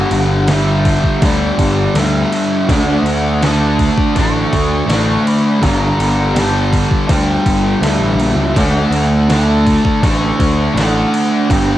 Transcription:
Already playing: G2 D3 G3 D4 F#5
0.11 G1, crash
0.48 G2 D3 G3 E5, snare, crash
0.85 kick, crash
1.04 kick
1.21 D2 G2 D3 G3, kick, crash
1.25 D5
1.58 G1, kick, crash
1.94 D2 G2 D3 E5, snare, crash
1.99 G3
2.32 crash
2.68 D2 D3 A3 D4 F#5, kick, crash
3.02 D2, crash
3.42 D3 A3 D4 A5, snare, crash
3.79 kick, crash
3.97 kick
4.15 A1 D3 A3 D4 C#6, kick, crash
4.53 D2, kick, crash
4.86 A1 D3 A3 D4, snare, crash
5.27 B5, crash
5.59 G1 G2 D3 G3 A#5, kick, crash
5.98 G1, crash
6.34 G2 D3 G3, snare, crash
6.39 A5
6.73 kick, crash
6.91 kick
7.07 D2 G2 D3 G3 G5, kick, crash
7.46 G1, kick, crash
7.81 D2 G2 D3 G3 E5, snare, crash
7.99 A1
8.15 A#1
8.20 crash
8.35 C#2
8.54 D2 D3 A3 D4 F#5, kick, crash
8.90 D2, crash
9.29 D3 A3 D4 A5, snare, crash
9.66 kick, crash
9.85 kick
10.01 A1 D3 A3 D4 C#6, kick, crash
10.39 D2, kick, crash
10.74 A1 D3 A3, snare, crash
10.78 D4 F#5
11.14 crash
11.49 G1 G2 D3 G3 G5, kick, crash

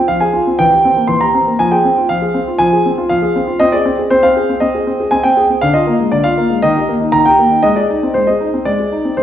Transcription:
0.08 F3 F5
0.20 G#4 G#5
0.33 F4
0.47 C4
0.59 E3 G5
0.72 G4
0.85 C4
0.97 A#3
1.07 E3 C6
1.21 G4 A#5
1.35 C4
1.47 A#3
1.59 F3 G#5
1.71 G#4 G5
1.85 C4
1.98 F4
2.09 F3 F5
2.22 G#4
2.34 C4
2.48 F4
2.58 F3 G#5
2.73 G#4
2.86 C4
2.98 F4
3.09 F3 F5
3.22 G#4
3.36 C4
3.47 F4
3.60 C4 D#5
3.72 G#4 D5
3.85 C4
3.99 G#4
4.10 C4 C5
4.23 C4 F5
4.37 G#4
4.49 C4
4.60 C4 D#5
4.75 G#4
4.87 C4
5.00 G#4
5.11 C4 G#5
5.23 C4 G5
5.37 G#4
5.50 C4
5.61 D3 F5
5.74 F4 D#5
5.87 A#3
6.00 G#3
6.12 D3 D5
6.24 F4 F5
6.38 A#3
6.50 G#3
6.62 D#3 D#5
6.76 G4
6.89 A#3
7.01 D#4
7.12 D#3 A#5
7.26 G4 G5
7.39 A#3
7.51 D#4
7.63 G#3 D#5
7.76 G#4 D5
7.90 D#4
8.03 C4
8.14 G#3 C5
8.27 G#4 D#5
8.40 D#4
8.54 C4
8.65 G#3 D5
8.80 G#4
8.92 D#4
9.05 C4
9.17 G#3 C5

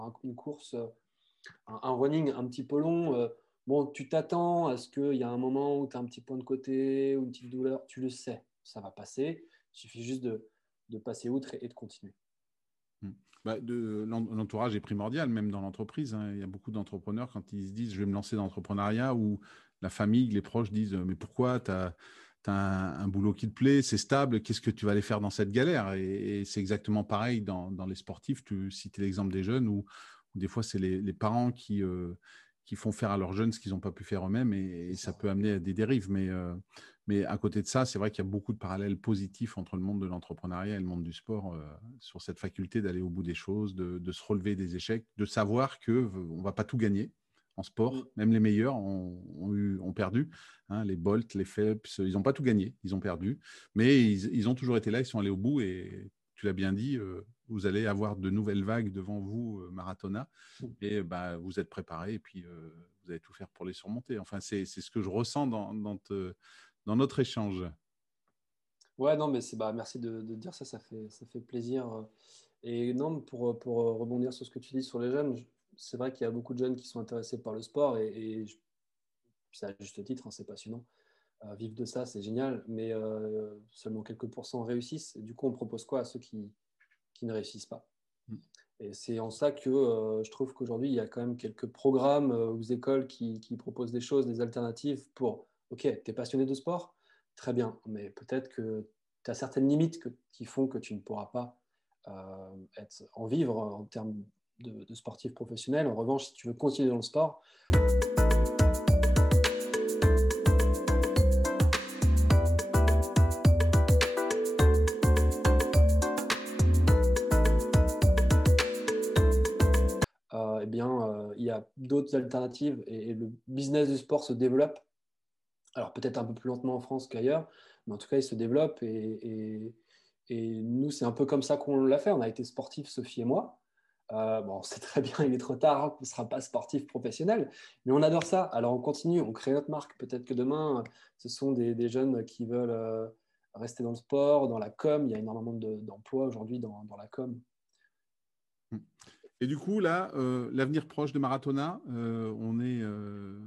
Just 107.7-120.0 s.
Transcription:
Already playing: A3
107.73 B1 B3 D#4 F#4 A4 B4, kick, shaker
107.88 shaker
108.02 cross-stick, closed hi-hat, shaker
108.17 A1 D#4 A4 B4 D#5, shaker
108.31 cross-stick, shaker
108.45 shaker
108.59 B1 D#4 A4 B4 D#5, kick, closed hi-hat, shaker
108.74 shaker
108.88 B1 D5, kick, shaker
109.03 cross-stick, shaker
109.16 D#4 A4 B4, kick, closed hi-hat, shaker
109.31 B4, kick, shaker
109.45 cross-stick, clap, shaker
109.60 shaker
109.74 A4, cross-stick, closed hi-hat, shaker
109.89 shaker
110.02 C2 G3 C4 D4 E4 A4 C5, kick, shaker
110.17 shaker
110.30 cross-stick, closed hi-hat, shaker
110.45 C2 D4 E4 B4 C5, kick, shaker
110.59 cross-stick, shaker
110.74 shaker
110.88 B1 D4 E4 B4 C5, cross-stick, closed hi-hat, high timbale, shaker
111.03 cross-stick, shaker
111.16 C2 C5, kick, shaker
111.32 shaker
111.44 D4 E4 C5, closed hi-hat, shaker
111.60 kick, high timbale, shaker
111.73 cross-stick, clap, shaker
111.89 shaker
112.02 D2, closed hi-hat, shaker
112.17 shaker
112.30 E2 B3 E4 G4 B4 D5, kick, shaker
112.45 shaker
112.59 cross-stick, closed hi-hat, shaker
112.73 D2 E4 G4 B4 E5, shaker
112.88 cross-stick, shaker
113.03 shaker
113.16 E2 E4 G4 B4 E5, kick, closed hi-hat, shaker
113.31 shaker
113.45 E2 D5, kick, shaker
113.60 cross-stick, shaker
113.73 E4 G4 B4, kick, closed hi-hat, shaker
113.88 B4, kick, shaker
114.02 cross-stick, clap, shaker
114.17 E4 G4 B4, shaker
114.30 A4, cross-stick, closed hi-hat, shaker
114.46 shaker
114.59 D2 A3 C4 D4 F#4 A4 C5, kick, shaker
114.74 shaker
114.88 cross-stick, closed hi-hat, shaker
115.03 D2 D4 F#4 C5, kick, shaker
115.16 cross-stick, shaker
115.31 shaker
115.45 C2 D4 F#4 C5, cross-stick, closed hi-hat, high timbale, shaker
115.60 cross-stick, shaker
115.73 D2 D5, kick, shaker
115.89 shaker
116.02 D4 F#4 C5, closed hi-hat, shaker
116.18 high timbale, shaker
116.31 cross-stick, clap, shaker
116.46 shaker
116.59 E2, closed hi-hat, shaker
116.74 shaker
116.87 B1 A3 B3 D#4 A4 B4, kick, shaker
117.03 shaker
117.16 cross-stick, closed hi-hat, shaker
117.31 A1 D#4 A4 B4 D#5, shaker
117.45 cross-stick, shaker
117.59 shaker
117.73 B1 D#4 A4 B4 D#5, kick, closed hi-hat, shaker
117.88 shaker
118.02 B1 D5, kick, shaker
118.17 cross-stick, shaker
118.31 D#4 A4 B4, kick, closed hi-hat, shaker
118.45 B4, kick, shaker
118.59 cross-stick, clap, shaker
118.74 shaker
118.87 A4, cross-stick, closed hi-hat, shaker
119.03 shaker
119.16 C2 G3 C4 D4 E4 A4 C5, kick, shaker
119.32 shaker
119.45 cross-stick, closed hi-hat, shaker
119.60 C2 D4 E4 B4 C5, kick, shaker
119.74 cross-stick, shaker
119.89 shaker

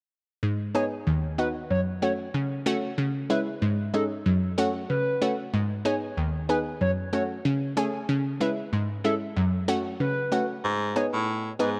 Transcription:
0.43 G#2
0.75 B3 D#4 G#4 C#5
1.07 D#2
1.38 B3 D#4 F#4 B4
1.70 F#2 C#5
2.02 A3 C#4 F#4 C#5
2.34 C#3
2.66 A3 C#4 F#4
2.98 C#3
3.30 G#3 C#4 E4 B4
3.62 G#2
3.94 G#3 C#4 D#4 A4
4.26 F#2
4.58 A3 C#4 F#4
4.89 C#3 B4
5.22 A3 C#4 F#4
5.54 G#2
5.85 B3 D#4 G#4 C#5
6.17 D#2
6.49 B3 D#4 G#4 B4
6.81 F#2 C#5
7.13 A3 C#4 F#4 C#5
7.45 C#3
7.77 A3 C#4 G#4
8.09 C#3
8.40 G#3 C#4 E4 B4
8.73 G#2
9.04 G#3 C#4 E4 A4
9.37 F#2
9.68 A3 C#4 F#4
10.00 C#3 B4
10.32 A3 C#4 F#4
10.64 G#2
10.96 B3 D#4 G#4 C#5
11.13 A2
11.59 G#2 B3 D#4 G#4 B4

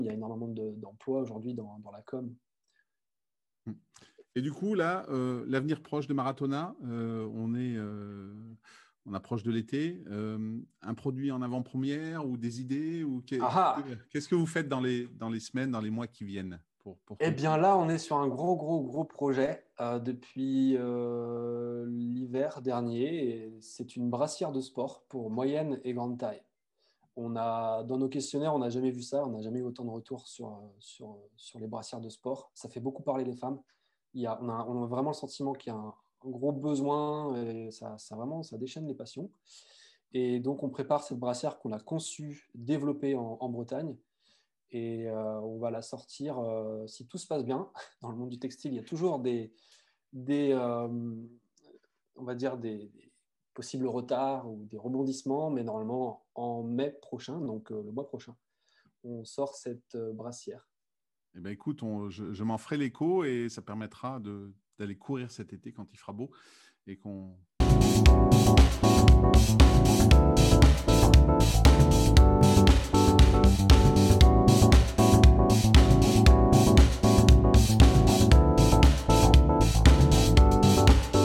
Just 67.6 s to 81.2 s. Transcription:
Already playing: A1 G3 B3 C#4 E4 F#4
67.69 closed hi-hat, high conga
67.80 A2, open hi-hat
67.95 A2, closed hi-hat
68.06 A1 G3 B3 C#4 E4 F#4, kick, closed hi-hat
68.31 A2, open hi-hat, high conga
68.46 A2 G3 B3 C#4 E4 F#4, closed hi-hat, low conga
68.57 A1, kick, snare, closed hi-hat
68.72 closed hi-hat
68.82 A2 G3 B3 C#4 E4 F#4, open hi-hat
68.97 A2, closed hi-hat, low conga
69.08 A1, kick, closed hi-hat, high conga
69.23 G3 B3 C#4 E4 F#4
69.34 A2, kick, open hi-hat
69.48 A2, closed hi-hat
69.59 A1 G3 B3 C#4 E4 F#4, kick, snare, open hi-hat
69.75 closed hi-hat, high conga
69.85 A2, open hi-hat
69.99 A2, closed hi-hat, low conga
70.11 D2 F3 B3 D4 E4 A4, kick, closed hi-hat
70.37 A1, open hi-hat, high conga
70.51 A1 F3 B3 D4 E4 A4, closed hi-hat, low conga
70.62 D2, kick, snare, closed hi-hat
70.77 closed hi-hat
70.87 A1 F3 B3 D4 E4 A4, open hi-hat
71.02 A1, closed hi-hat, low conga
71.13 D2, kick, closed hi-hat, high conga
71.28 F3 B3 D4 E4 A4
71.39 A1, open hi-hat
71.54 A1, closed hi-hat
71.65 D2 F3 B3 D4 E4 A4, kick, snare, closed hi-hat
71.79 closed hi-hat, high conga
71.91 A1, open hi-hat
72.05 A1, closed hi-hat
72.16 G1 G3 B3 D4 F#4 A4, kick, closed hi-hat
72.41 G2, open hi-hat, high conga
72.56 G2 G3 B3 D4 F#4 A4, closed hi-hat, low conga
72.67 G1, kick, snare, closed hi-hat
72.84 closed hi-hat
72.93 G2 G3 B3 D4 F#4 A4, open hi-hat
73.08 G2, closed hi-hat, low conga
73.18 G1, kick, snare, closed hi-hat, high conga
73.33 G3 B3 D4 F#4 A4
73.44 G2, kick, open hi-hat
73.59 G2, closed hi-hat
73.69 G1 G3 B3 D4 F#4 A4, kick, snare, open hi-hat
73.84 closed hi-hat, high conga
73.96 G2, open hi-hat
74.10 G2, closed hi-hat, low conga
74.21 A1 G3 B3 C#4 E4 F#4, kick, closed hi-hat
74.47 A2, open hi-hat, high conga
74.61 A2 G3 B3 C#4 E4 F#4, closed hi-hat, low conga
74.72 A1, kick, snare, closed hi-hat
74.88 closed hi-hat
74.98 A2 G3 B3 C#4 E4 F#4, open hi-hat
75.12 A2, closed hi-hat, low conga
75.23 A1, kick, closed hi-hat, high conga
75.38 G3 B3 C#4 E4 F#4
75.50 A2, open hi-hat
75.64 A2, closed hi-hat
75.74 A1 G3 B3 C#4 E4 F#4, kick, snare, closed hi-hat
75.90 closed hi-hat, high conga
76.01 A2, open hi-hat
76.15 A2, closed hi-hat
76.26 A1 G3 B3 C#4 E4 F#4, kick, closed hi-hat
76.52 A2, open hi-hat, high conga
76.66 A2 G3 B3 C#4 E4 F#4, closed hi-hat, low conga
76.77 A1, kick, snare, closed hi-hat
76.92 closed hi-hat
77.03 A2 G3 B3 C#4 E4 F#4, open hi-hat
77.18 A2, closed hi-hat, low conga
77.28 A1, kick, closed hi-hat, high conga
77.43 G3 B3 C#4 E4 F#4
77.54 A2, kick, open hi-hat
77.69 A2, closed hi-hat
77.80 A1 G3 B3 C#4 E4 F#4, kick, snare, open hi-hat
77.94 closed hi-hat, high conga
78.06 A2, open hi-hat
78.20 A2, closed hi-hat, low conga
78.31 D2 F3 B3 D4 E4 A4, kick, closed hi-hat
78.57 A1, open hi-hat, high conga
78.71 A1 F3 B3 D4 E4 A4, closed hi-hat, low conga
78.83 D2, kick, snare, closed hi-hat
78.98 closed hi-hat
79.08 A1 F3 B3 D4 E4 A4, open hi-hat
79.22 A1, closed hi-hat, low conga
79.34 D2, kick, closed hi-hat, high conga
79.48 F3 B3 D4 E4 A4
79.60 A1, open hi-hat
79.74 A1, closed hi-hat
79.85 D2 F3 B3 D4 E4 A4, kick, snare, closed hi-hat
80.00 closed hi-hat, high conga
80.11 A1, open hi-hat
80.26 A1, closed hi-hat
80.37 G1 G3 B3 D4 F#4 A4, kick, closed hi-hat
80.51 closed hi-hat
80.63 G2, open hi-hat, high conga
80.77 G2 G3 B3 D4 F#4 A4, closed hi-hat, low conga
80.87 G1, kick, snare, closed hi-hat
81.03 closed hi-hat
81.13 G2 G3 B3 D4 F#4 A4, open hi-hat

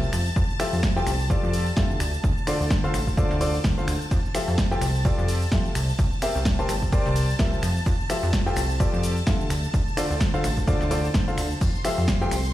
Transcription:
Already playing: A5
0.03 shaker
0.13 F2, finger snap, open hi-hat, tambourine, shaker
0.26 tambourine, shaker
0.36 F2, kick, tambourine, shaker
0.50 shaker
0.60 F3 F4 G4 A4 E5, finger snap, open hi-hat, tambourine, shaker
0.73 F2, tambourine, shaker
0.83 kick, snare, tambourine, shaker
0.96 F3 F4 G4 A4 G5, shaker
1.07 C2, finger snap, open hi-hat, tambourine, shaker
1.19 tambourine, shaker
1.30 F3 F4 G4 A4 D5, kick, tambourine, shaker
1.43 F2, shaker
1.53 open hi-hat, tambourine, shaker
1.66 tambourine, shaker
1.77 F2 D3 F4 G4 A4 E5, kick, snare, tambourine, shaker
1.91 shaker
2.00 D2, finger snap, open hi-hat, tambourine, shaker
2.13 tambourine, shaker
2.24 D2, kick, tambourine, shaker
2.38 shaker
2.47 D3 F4 A4 C5 D5, finger snap, open hi-hat, tambourine, shaker
2.60 D2, tambourine, shaker
2.70 kick, snare, shaker
2.84 D3 F4 A4 C5 F5, shaker
2.94 A1, finger snap, open hi-hat, tambourine, shaker
3.07 kick, tambourine, shaker
3.17 D3 F4 A4 C5 D5, kick, tambourine, shaker
3.31 D2, snare, shaker
3.41 D3 F4 A4 C5 D5, open hi-hat, tambourine, shaker
3.54 tambourine, shaker
3.64 D2, kick, snare, tambourine, shaker
3.78 D3 F4 A4 C5 F5, shaker
3.88 D2, finger snap, open hi-hat, tambourine, shaker
4.01 tambourine, shaker
4.11 F2 A5, kick, ride, tambourine, shaker
4.25 shaker
4.35 F3 F4 G4 A4 E5, finger snap, open hi-hat, ride, tambourine, shaker
4.48 F2, tambourine, shaker
4.58 kick, snare, ride, tambourine, shaker
4.71 F3 F4 G4 A4 G5, shaker
4.81 C2, finger snap, open hi-hat, ride, tambourine, shaker
4.95 tambourine, shaker
5.05 F3 F4 G4 A4 D5, kick, ride, shaker
5.18 F2, shaker
5.28 open hi-hat, ride, tambourine, shaker
5.42 tambourine, shaker
5.52 F2 F4 G4 A4 E5, kick, snare, ride, tambourine, shaker
5.66 shaker
5.75 C2, finger snap, open hi-hat, ride, tambourine, shaker
5.89 tambourine, shaker
5.99 C2, kick, ride, tambourine, shaker
6.13 shaker
6.22 C4 G4 A#4 C5 E5, finger snap, open hi-hat, ride, tambourine, shaker
6.35 C2, tambourine, shaker
6.45 kick, snare, ride, tambourine, shaker
6.59 C4 G4 A#4 C5 A5, shaker
6.69 G1, finger snap, open hi-hat, ride, tambourine, shaker
6.82 kick, tambourine, shaker
6.92 C4 G4 A#4 C5 D5, kick, ride, tambourine, shaker
7.06 C2, snare, shaker
7.16 open hi-hat, ride, tambourine, shaker
7.30 tambourine, shaker
7.39 C2 F3 G4 A#4 C5 E5, kick, snare, ride, shaker
7.53 shaker
7.63 F2, finger snap, open hi-hat, ride, tambourine, shaker
7.76 tambourine, shaker
7.85 F2, kick, ride, tambourine, shaker
8.00 shaker
8.10 F3 F4 G4 A4 E5, finger snap, open hi-hat, ride, tambourine, shaker
8.23 F2, tambourine, shaker
8.33 kick, snare, ride, tambourine, shaker
8.46 F3 F4 G4 A4 G5, shaker
8.56 C2, finger snap, open hi-hat, ride, tambourine, shaker
8.70 tambourine, shaker
8.80 F3 F4 G4 A4 D5, kick, ride, tambourine, shaker
8.93 F2, shaker
9.03 open hi-hat, ride, tambourine, shaker
9.17 tambourine, shaker
9.27 F2 D3 F4 G4 A4 E5, kick, snare, ride, tambourine, shaker
9.41 shaker
9.50 D2, finger snap, open hi-hat, ride, tambourine, shaker
9.63 tambourine, shaker
9.74 D2, kick, ride, tambourine, shaker
9.88 shaker
9.97 D3 F4 A4 C5 D5, finger snap, open hi-hat, ride, tambourine, shaker
10.10 D2, tambourine, shaker
10.20 kick, snare, ride, tambourine, shaker
10.34 D3 F4 A4 C5 F5, shaker
10.44 A1, finger snap, open hi-hat, ride, tambourine, shaker
10.57 kick, tambourine, shaker
10.67 D3 F4 A4 C5 D5, kick, ride, tambourine, shaker
10.81 D2, snare, shaker
10.91 D3 F4 A4 C5 D5, open hi-hat, ride, tambourine, shaker
11.04 tambourine, shaker
11.14 D1, kick, snare, ride, tambourine, shaker
11.28 D3 F4 A4 C5 F5, shaker
11.38 D2, finger snap, open hi-hat, ride, tambourine, shaker
11.51 tambourine, shaker
11.61 F2 C6, kick, crash, ride, tambourine, shaker
11.75 shaker
11.85 F3 F4 G4 A4 E5, finger snap, open hi-hat, ride, tambourine, shaker
11.98 F2, tambourine, shaker
12.08 kick, snare, ride, shaker
12.21 F3 F4 G4 A4 G5, shaker
12.31 C2, finger snap, open hi-hat, ride, tambourine, shaker
12.45 tambourine, shaker

